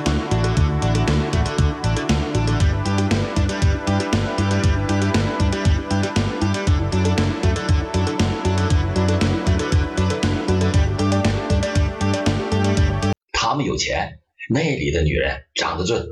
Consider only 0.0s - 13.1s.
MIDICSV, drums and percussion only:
0, 0, Header, 1, 2, 480
1, 0, Start_track
1, 0, Key_signature, 2, "major"
1, 0, Tempo, 508475
1, 536, Time_signature, 4, 2, 24, 8
1, 12393, End_track
2, 0, Start_track
2, 0, Title_t, "Drums"
2, 56, Note_on_c, 9, 38, 114
2, 56, Note_on_c, 9, 42, 94
2, 150, Note_off_c, 9, 38, 0
2, 150, Note_off_c, 9, 42, 0
2, 296, Note_on_c, 9, 42, 67
2, 391, Note_off_c, 9, 42, 0
2, 416, Note_on_c, 9, 42, 66
2, 511, Note_off_c, 9, 42, 0
2, 536, Note_on_c, 9, 36, 117
2, 536, Note_on_c, 9, 42, 91
2, 631, Note_off_c, 9, 36, 0
2, 631, Note_off_c, 9, 42, 0
2, 776, Note_on_c, 9, 42, 64
2, 871, Note_off_c, 9, 42, 0
2, 896, Note_on_c, 9, 42, 66
2, 991, Note_off_c, 9, 42, 0
2, 1016, Note_on_c, 9, 38, 119
2, 1016, Note_on_c, 9, 42, 96
2, 1110, Note_off_c, 9, 38, 0
2, 1110, Note_off_c, 9, 42, 0
2, 1256, Note_on_c, 9, 36, 63
2, 1256, Note_on_c, 9, 42, 71
2, 1350, Note_off_c, 9, 36, 0
2, 1350, Note_off_c, 9, 42, 0
2, 1376, Note_on_c, 9, 42, 67
2, 1470, Note_off_c, 9, 42, 0
2, 1496, Note_on_c, 9, 36, 116
2, 1496, Note_on_c, 9, 42, 91
2, 1590, Note_off_c, 9, 36, 0
2, 1590, Note_off_c, 9, 42, 0
2, 1736, Note_on_c, 9, 42, 70
2, 1830, Note_off_c, 9, 42, 0
2, 1856, Note_on_c, 9, 42, 67
2, 1950, Note_off_c, 9, 42, 0
2, 1976, Note_on_c, 9, 38, 122
2, 1976, Note_on_c, 9, 42, 94
2, 2070, Note_off_c, 9, 38, 0
2, 2070, Note_off_c, 9, 42, 0
2, 2215, Note_on_c, 9, 42, 68
2, 2310, Note_off_c, 9, 42, 0
2, 2336, Note_on_c, 9, 42, 67
2, 2430, Note_off_c, 9, 42, 0
2, 2456, Note_on_c, 9, 36, 118
2, 2456, Note_on_c, 9, 42, 92
2, 2550, Note_off_c, 9, 36, 0
2, 2550, Note_off_c, 9, 42, 0
2, 2696, Note_on_c, 9, 42, 65
2, 2790, Note_off_c, 9, 42, 0
2, 2815, Note_on_c, 9, 42, 67
2, 2910, Note_off_c, 9, 42, 0
2, 2936, Note_on_c, 9, 38, 120
2, 2936, Note_on_c, 9, 42, 88
2, 3030, Note_off_c, 9, 38, 0
2, 3030, Note_off_c, 9, 42, 0
2, 3176, Note_on_c, 9, 36, 62
2, 3176, Note_on_c, 9, 42, 66
2, 3270, Note_off_c, 9, 36, 0
2, 3270, Note_off_c, 9, 42, 0
2, 3296, Note_on_c, 9, 42, 66
2, 3390, Note_off_c, 9, 42, 0
2, 3416, Note_on_c, 9, 36, 118
2, 3416, Note_on_c, 9, 42, 88
2, 3510, Note_off_c, 9, 36, 0
2, 3510, Note_off_c, 9, 42, 0
2, 3656, Note_on_c, 9, 42, 65
2, 3751, Note_off_c, 9, 42, 0
2, 3776, Note_on_c, 9, 42, 66
2, 3871, Note_off_c, 9, 42, 0
2, 3896, Note_on_c, 9, 38, 121
2, 3896, Note_on_c, 9, 42, 92
2, 3991, Note_off_c, 9, 38, 0
2, 3991, Note_off_c, 9, 42, 0
2, 4136, Note_on_c, 9, 42, 67
2, 4231, Note_off_c, 9, 42, 0
2, 4256, Note_on_c, 9, 42, 64
2, 4350, Note_off_c, 9, 42, 0
2, 4376, Note_on_c, 9, 36, 118
2, 4377, Note_on_c, 9, 42, 91
2, 4470, Note_off_c, 9, 36, 0
2, 4471, Note_off_c, 9, 42, 0
2, 4617, Note_on_c, 9, 42, 63
2, 4711, Note_off_c, 9, 42, 0
2, 4736, Note_on_c, 9, 42, 64
2, 4830, Note_off_c, 9, 42, 0
2, 4856, Note_on_c, 9, 38, 121
2, 4856, Note_on_c, 9, 42, 91
2, 4950, Note_off_c, 9, 38, 0
2, 4950, Note_off_c, 9, 42, 0
2, 5096, Note_on_c, 9, 36, 61
2, 5096, Note_on_c, 9, 42, 67
2, 5190, Note_off_c, 9, 36, 0
2, 5190, Note_off_c, 9, 42, 0
2, 5216, Note_on_c, 9, 42, 67
2, 5310, Note_off_c, 9, 42, 0
2, 5335, Note_on_c, 9, 42, 87
2, 5336, Note_on_c, 9, 36, 121
2, 5430, Note_off_c, 9, 36, 0
2, 5430, Note_off_c, 9, 42, 0
2, 5576, Note_on_c, 9, 42, 63
2, 5670, Note_off_c, 9, 42, 0
2, 5696, Note_on_c, 9, 42, 63
2, 5790, Note_off_c, 9, 42, 0
2, 5816, Note_on_c, 9, 38, 118
2, 5816, Note_on_c, 9, 42, 90
2, 5910, Note_off_c, 9, 38, 0
2, 5910, Note_off_c, 9, 42, 0
2, 6056, Note_on_c, 9, 42, 62
2, 6150, Note_off_c, 9, 42, 0
2, 6176, Note_on_c, 9, 42, 62
2, 6271, Note_off_c, 9, 42, 0
2, 6296, Note_on_c, 9, 36, 116
2, 6297, Note_on_c, 9, 42, 86
2, 6391, Note_off_c, 9, 36, 0
2, 6391, Note_off_c, 9, 42, 0
2, 6536, Note_on_c, 9, 42, 59
2, 6631, Note_off_c, 9, 42, 0
2, 6656, Note_on_c, 9, 42, 60
2, 6751, Note_off_c, 9, 42, 0
2, 6776, Note_on_c, 9, 38, 114
2, 6776, Note_on_c, 9, 42, 88
2, 6870, Note_off_c, 9, 38, 0
2, 6870, Note_off_c, 9, 42, 0
2, 7016, Note_on_c, 9, 36, 60
2, 7016, Note_on_c, 9, 42, 62
2, 7111, Note_off_c, 9, 36, 0
2, 7111, Note_off_c, 9, 42, 0
2, 7136, Note_on_c, 9, 42, 63
2, 7231, Note_off_c, 9, 42, 0
2, 7256, Note_on_c, 9, 36, 113
2, 7256, Note_on_c, 9, 42, 82
2, 7350, Note_off_c, 9, 42, 0
2, 7351, Note_off_c, 9, 36, 0
2, 7496, Note_on_c, 9, 42, 63
2, 7590, Note_off_c, 9, 42, 0
2, 7616, Note_on_c, 9, 42, 60
2, 7711, Note_off_c, 9, 42, 0
2, 7736, Note_on_c, 9, 38, 118
2, 7736, Note_on_c, 9, 42, 87
2, 7830, Note_off_c, 9, 38, 0
2, 7830, Note_off_c, 9, 42, 0
2, 7976, Note_on_c, 9, 42, 61
2, 8070, Note_off_c, 9, 42, 0
2, 8096, Note_on_c, 9, 42, 60
2, 8191, Note_off_c, 9, 42, 0
2, 8216, Note_on_c, 9, 42, 87
2, 8217, Note_on_c, 9, 36, 113
2, 8311, Note_off_c, 9, 36, 0
2, 8311, Note_off_c, 9, 42, 0
2, 8456, Note_on_c, 9, 42, 60
2, 8551, Note_off_c, 9, 42, 0
2, 8576, Note_on_c, 9, 42, 61
2, 8670, Note_off_c, 9, 42, 0
2, 8696, Note_on_c, 9, 38, 113
2, 8696, Note_on_c, 9, 42, 84
2, 8791, Note_off_c, 9, 38, 0
2, 8791, Note_off_c, 9, 42, 0
2, 8937, Note_on_c, 9, 36, 58
2, 8937, Note_on_c, 9, 42, 63
2, 9031, Note_off_c, 9, 36, 0
2, 9031, Note_off_c, 9, 42, 0
2, 9056, Note_on_c, 9, 42, 64
2, 9151, Note_off_c, 9, 42, 0
2, 9176, Note_on_c, 9, 42, 81
2, 9177, Note_on_c, 9, 36, 106
2, 9271, Note_off_c, 9, 36, 0
2, 9271, Note_off_c, 9, 42, 0
2, 9416, Note_on_c, 9, 42, 62
2, 9511, Note_off_c, 9, 42, 0
2, 9536, Note_on_c, 9, 42, 62
2, 9631, Note_off_c, 9, 42, 0
2, 9656, Note_on_c, 9, 38, 114
2, 9656, Note_on_c, 9, 42, 88
2, 9751, Note_off_c, 9, 38, 0
2, 9751, Note_off_c, 9, 42, 0
2, 9896, Note_on_c, 9, 42, 62
2, 9991, Note_off_c, 9, 42, 0
2, 10016, Note_on_c, 9, 42, 62
2, 10111, Note_off_c, 9, 42, 0
2, 10136, Note_on_c, 9, 42, 91
2, 10137, Note_on_c, 9, 36, 110
2, 10230, Note_off_c, 9, 42, 0
2, 10231, Note_off_c, 9, 36, 0
2, 10376, Note_on_c, 9, 42, 61
2, 10470, Note_off_c, 9, 42, 0
2, 10496, Note_on_c, 9, 42, 63
2, 10590, Note_off_c, 9, 42, 0
2, 10616, Note_on_c, 9, 38, 109
2, 10616, Note_on_c, 9, 42, 87
2, 10711, Note_off_c, 9, 38, 0
2, 10711, Note_off_c, 9, 42, 0
2, 10856, Note_on_c, 9, 42, 63
2, 10857, Note_on_c, 9, 36, 56
2, 10951, Note_off_c, 9, 36, 0
2, 10951, Note_off_c, 9, 42, 0
2, 10977, Note_on_c, 9, 42, 67
2, 11071, Note_off_c, 9, 42, 0
2, 11097, Note_on_c, 9, 36, 111
2, 11097, Note_on_c, 9, 42, 84
2, 11191, Note_off_c, 9, 36, 0
2, 11191, Note_off_c, 9, 42, 0
2, 11336, Note_on_c, 9, 42, 66
2, 11431, Note_off_c, 9, 42, 0
2, 11456, Note_on_c, 9, 42, 63
2, 11551, Note_off_c, 9, 42, 0
2, 11576, Note_on_c, 9, 38, 114
2, 11576, Note_on_c, 9, 42, 87
2, 11671, Note_off_c, 9, 38, 0
2, 11671, Note_off_c, 9, 42, 0
2, 11816, Note_on_c, 9, 42, 65
2, 11911, Note_off_c, 9, 42, 0
2, 11936, Note_on_c, 9, 42, 62
2, 12031, Note_off_c, 9, 42, 0
2, 12056, Note_on_c, 9, 36, 113
2, 12056, Note_on_c, 9, 42, 92
2, 12150, Note_off_c, 9, 42, 0
2, 12151, Note_off_c, 9, 36, 0
2, 12296, Note_on_c, 9, 42, 64
2, 12391, Note_off_c, 9, 42, 0
2, 12393, End_track
0, 0, End_of_file